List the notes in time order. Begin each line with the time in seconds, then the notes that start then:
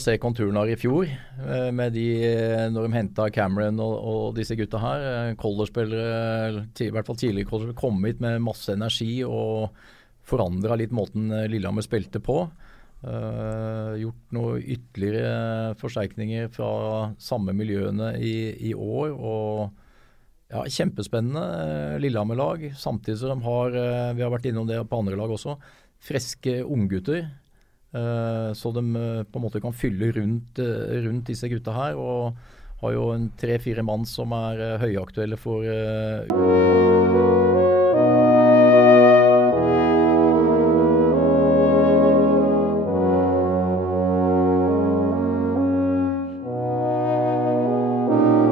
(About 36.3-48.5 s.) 36.33 F#2 C#4 F#4 A#4
36.73 A#3
37.13 F#4 B4
37.55 C#5
37.94 B2 B3 D#4 D#5
38.34 D#4
38.72 B3 F#4
39.53 E2 B3 E4 G#4
40.35 A#3 A#4
40.75 B4
41.14 G#3 C#4 C#5
42.40 G#4
42.85 F#2 F#3 C#4 B4
43.77 F#3 C#4 A#4
44.68 G#3
45.12 A#3
45.56 C#4
46.44 B2 B3 D#4
47.67 G#4
48.08 A#2 C#4 D#4 G4
48.48 C#4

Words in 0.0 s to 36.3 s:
se konturene i fjor, eh, med de, eh, når de henta Cameron og, og disse gutta her. Colorspillere, i hvert fall tidligere colorspillere, kom hit med masse energi og forandra litt måten eh, Lillehammer spilte på. Uh, gjort noen ytterligere forsterkninger fra samme miljøene i, i år. og ja, Kjempespennende eh, Lillehammer-lag, samtidig som de har eh, vi har vært innom det på andre lag også, friske unggutter. Eh, så de eh, på en måte kan fylle rundt, eh, rundt disse gutta her. Og har jo en tre-fire mann som er høyaktuelle for eh,